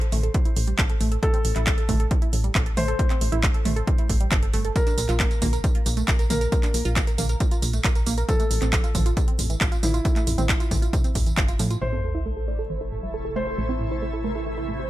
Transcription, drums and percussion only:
0.01 closed hi-hat
0.12 open hi-hat, mid tom
0.23 closed hi-hat
0.34 kick, closed hi-hat
0.45 closed hi-hat
0.56 open hi-hat
0.67 closed hi-hat
0.79 kick, clap, closed hi-hat
0.90 closed hi-hat
1.01 open hi-hat
1.12 closed hi-hat
1.23 kick, closed hi-hat
1.34 closed hi-hat
1.45 open hi-hat
1.56 clap, closed hi-hat
1.67 kick, clap, closed hi-hat
1.78 closed hi-hat
1.89 kick, open hi-hat, mid tom
2.00 closed hi-hat
2.11 kick, closed hi-hat
2.22 closed hi-hat
2.33 open hi-hat
2.44 closed hi-hat
2.55 kick, clap, closed hi-hat
2.66 closed hi-hat
2.77 open hi-hat, mid tom
2.88 closed hi-hat
2.99 kick, closed hi-hat
3.10 clap, closed hi-hat
3.21 open hi-hat
3.32 closed hi-hat
3.43 kick, clap, closed hi-hat
3.54 closed hi-hat
3.65 open hi-hat, mid tom
3.76 closed hi-hat
3.87 kick, closed hi-hat
3.98 closed hi-hat
4.09 kick, open hi-hat
4.20 closed hi-hat
4.32 kick, clap, closed hi-hat
4.43 closed hi-hat
4.54 open hi-hat
4.65 closed hi-hat
4.76 kick, closed hi-hat, tambourine
4.87 closed hi-hat, tambourine
4.98 open hi-hat, tambourine
5.09 clap, closed hi-hat, tambourine
5.20 kick, clap, closed hi-hat, tambourine
5.31 closed hi-hat, tambourine
5.42 kick, open hi-hat, mid tom, tambourine
5.53 closed hi-hat, tambourine
5.64 kick, closed hi-hat, tambourine
5.75 closed hi-hat
5.86 open hi-hat, tambourine
5.97 closed hi-hat, tambourine
6.08 kick, clap, closed hi-hat, tambourine
6.19 closed hi-hat, tambourine
6.30 open hi-hat, mid tom, tambourine
6.41 closed hi-hat, tambourine
6.52 kick, closed hi-hat, tambourine
6.63 clap, closed hi-hat, tambourine
6.74 open hi-hat, tambourine
6.85 closed hi-hat, tambourine
6.96 kick, clap, closed hi-hat, tambourine
7.07 closed hi-hat, tambourine
7.18 open hi-hat, mid tom, tambourine
7.29 closed hi-hat, tambourine
7.40 kick, closed hi-hat, tambourine
7.51 closed hi-hat, tambourine
7.62 open hi-hat, tambourine
7.73 closed hi-hat, tambourine
7.84 kick, clap, closed hi-hat, tambourine
7.95 closed hi-hat, tambourine
8.06 open hi-hat, tambourine
8.18 closed hi-hat, tambourine
8.29 kick, closed hi-hat, tambourine
8.40 closed hi-hat, tambourine
8.51 open hi-hat, tambourine
8.62 clap, closed hi-hat, tambourine
8.73 kick, clap, closed hi-hat, tambourine
8.84 closed hi-hat, tambourine
8.95 kick, open hi-hat, mid tom, tambourine
9.06 closed hi-hat, tambourine
9.17 kick, closed hi-hat, tambourine
9.28 closed hi-hat
9.39 open hi-hat, tambourine
9.50 closed hi-hat, tambourine
9.61 kick, clap, closed hi-hat, tambourine
9.72 closed hi-hat, tambourine
9.83 open hi-hat, mid tom, tambourine
9.94 closed hi-hat, tambourine
10.05 kick, closed hi-hat, tambourine
10.16 clap, closed hi-hat, tambourine
10.27 open hi-hat, tambourine
10.38 closed hi-hat, mid tom, tambourine
10.49 kick, clap, closed hi-hat, tambourine
10.60 closed hi-hat, tambourine
10.71 kick, open hi-hat, mid tom, tambourine
10.82 closed hi-hat, tambourine
10.93 kick, closed hi-hat, tambourine
11.04 closed hi-hat, tambourine
11.15 kick, open hi-hat, tambourine
11.26 closed hi-hat, tambourine
11.37 kick, clap, closed hi-hat, tambourine
11.48 closed hi-hat, tambourine
11.59 open hi-hat, tambourine
11.70 closed hi-hat, tambourine

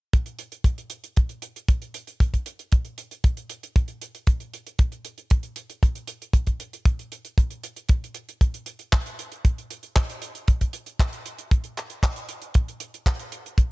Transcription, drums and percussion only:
0.13 kick, closed hi-hat
0.26 closed hi-hat
0.39 closed hi-hat
0.52 closed hi-hat
0.64 kick, closed hi-hat
0.78 closed hi-hat
0.90 closed hi-hat
1.04 closed hi-hat
1.16 kick, closed hi-hat
1.29 closed hi-hat
1.42 closed hi-hat
1.56 closed hi-hat
1.68 kick, closed hi-hat
1.82 closed hi-hat
1.94 closed hi-hat
2.07 closed hi-hat
2.20 kick, closed hi-hat
2.34 kick, closed hi-hat
2.46 closed hi-hat
2.59 closed hi-hat
2.72 kick, closed hi-hat
2.85 closed hi-hat
2.98 closed hi-hat
3.11 closed hi-hat
3.24 kick, closed hi-hat
3.37 closed hi-hat
3.50 closed hi-hat
3.63 closed hi-hat
3.76 kick, closed hi-hat
3.88 closed hi-hat
4.02 closed hi-hat
4.15 closed hi-hat
4.27 kick, closed hi-hat
4.40 closed hi-hat
4.54 closed hi-hat
4.67 closed hi-hat
4.79 kick, closed hi-hat
4.92 closed hi-hat
5.05 closed hi-hat
5.18 closed hi-hat
5.30 kick, closed hi-hat
5.43 closed hi-hat
5.56 closed hi-hat
5.70 closed hi-hat
5.83 kick, closed hi-hat
5.95 closed hi-hat
6.07 closed hi-hat
6.22 closed hi-hat
6.33 kick, closed hi-hat
6.47 kick, closed hi-hat
6.60 closed hi-hat
6.73 closed hi-hat
6.85 kick, closed hi-hat
6.99 closed hi-hat
7.12 closed hi-hat
7.25 closed hi-hat
7.38 kick, closed hi-hat
7.50 closed hi-hat
7.63 closed hi-hat
7.76 closed hi-hat
7.89 kick, closed hi-hat
8.04 closed hi-hat
8.14 closed hi-hat
8.29 closed hi-hat
8.41 kick, closed hi-hat
8.54 closed hi-hat
8.66 closed hi-hat
8.79 closed hi-hat
8.92 kick, clap, closed hi-hat
9.06 closed hi-hat
9.19 closed hi-hat
9.32 closed hi-hat
9.45 kick, closed hi-hat
9.58 closed hi-hat
9.70 closed hi-hat
9.83 closed hi-hat
9.96 kick, clap, closed hi-hat
10.10 closed hi-hat
10.22 closed hi-hat
10.35 closed hi-hat
10.48 kick, closed hi-hat
10.61 kick, closed hi-hat
10.73 closed hi-hat
10.86 closed hi-hat
11.00 kick, clap, closed hi-hat
11.13 closed hi-hat
11.26 closed hi-hat
11.38 closed hi-hat
11.51 kick, closed hi-hat
11.64 closed hi-hat
11.77 clap, closed hi-hat
11.90 closed hi-hat
12.03 kick, clap, closed hi-hat
12.16 closed hi-hat
12.29 closed hi-hat
12.42 closed hi-hat
12.54 kick, closed hi-hat
12.68 closed hi-hat
12.80 closed hi-hat
12.94 closed hi-hat
13.06 kick, clap, closed hi-hat
13.19 closed hi-hat
13.32 closed hi-hat
13.46 closed hi-hat
13.58 kick, closed hi-hat

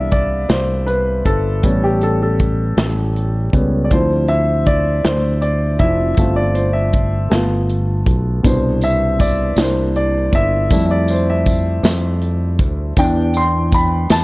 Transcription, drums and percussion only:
0.11 kick, closed hi-hat
0.49 snare, closed hi-hat
0.88 closed hi-hat
1.25 kick, closed hi-hat
1.63 kick, closed hi-hat
2.01 closed hi-hat
2.40 kick, closed hi-hat
2.78 snare, closed hi-hat
3.16 closed hi-hat
3.53 kick, closed hi-hat
3.91 kick, closed hi-hat
4.28 closed hi-hat
4.66 kick, closed hi-hat
5.05 snare, closed hi-hat
5.42 closed hi-hat
5.79 kick, closed hi-hat
6.17 kick, closed hi-hat
6.55 closed hi-hat
6.93 kick, closed hi-hat
7.31 snare, closed hi-hat
7.69 closed hi-hat
8.06 kick, closed hi-hat
8.44 kick, closed hi-hat, tambourine
8.81 closed hi-hat, tambourine
9.20 kick, closed hi-hat, tambourine
9.57 snare, closed hi-hat, tambourine
9.96 closed hi-hat
10.33 kick, closed hi-hat
10.71 kick, closed hi-hat, tambourine
11.08 closed hi-hat, tambourine
11.46 kick, closed hi-hat, tambourine
11.84 snare, closed hi-hat, tambourine
12.22 closed hi-hat
12.59 kick, closed hi-hat
12.97 kick, closed hi-hat, tambourine
13.34 closed hi-hat, tambourine
13.72 kick, closed hi-hat, tambourine
14.10 snare, closed hi-hat, tambourine

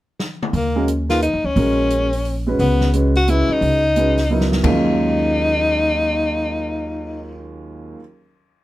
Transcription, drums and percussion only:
0.20 snare
0.42 mid tom
0.54 open hi-hat
0.88 closed hi-hat
1.10 snare, open hi-hat
1.22 closed hi-hat
1.56 open hi-hat
1.90 closed hi-hat
2.13 open hi-hat
2.25 open hi-hat
2.60 open hi-hat
2.81 snare
2.93 closed hi-hat
3.15 open hi-hat
3.28 closed hi-hat
3.62 open hi-hat
3.96 closed hi-hat
4.17 snare, open hi-hat
4.41 snare
4.52 snare
4.64 kick, floor tom, ride bell

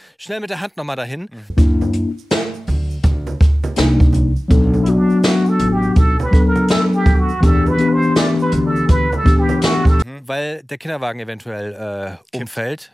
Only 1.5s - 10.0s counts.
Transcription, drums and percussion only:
1.58 kick, closed hi-hat, shaker
1.81 high conga, shaker
1.93 closed hi-hat, shaker
2.18 shaker
2.31 snare, closed hi-hat, shaker
2.54 shaker
2.67 open hi-hat, low conga, shaker
2.91 shaker
3.03 kick, closed hi-hat, high conga, shaker
3.27 high conga, shaker
3.41 kick, closed hi-hat, shaker
3.64 high conga, shaker
3.76 snare, closed hi-hat, low conga, shaker
4.00 kick, shaker
4.13 closed hi-hat, high conga, low conga, shaker
4.36 shaker
4.50 kick, closed hi-hat, shaker
4.74 high conga, shaker
4.86 closed hi-hat, shaker
5.10 shaker
5.23 snare, closed hi-hat, shaker
5.46 shaker
5.59 closed hi-hat, low conga, shaker
5.83 shaker
5.96 kick, closed hi-hat, high conga, shaker
6.20 high conga, shaker
6.33 kick, closed hi-hat, shaker
6.56 high conga, shaker
6.68 snare, closed hi-hat, low conga, shaker
6.93 shaker
7.06 kick, closed hi-hat, low conga, shaker
7.29 shaker
7.43 kick, closed hi-hat, shaker
7.66 high conga, shaker
7.78 closed hi-hat, shaker
8.02 shaker
8.16 snare, closed hi-hat, shaker
8.39 shaker
8.51 closed hi-hat, low conga, shaker
8.76 shaker
8.89 kick, closed hi-hat, high conga, shaker
9.12 high conga, shaker
9.26 kick, closed hi-hat, shaker
9.49 high conga, shaker
9.61 snare, closed hi-hat, low conga, shaker
9.85 kick, shaker
9.99 closed hi-hat, low conga, shaker

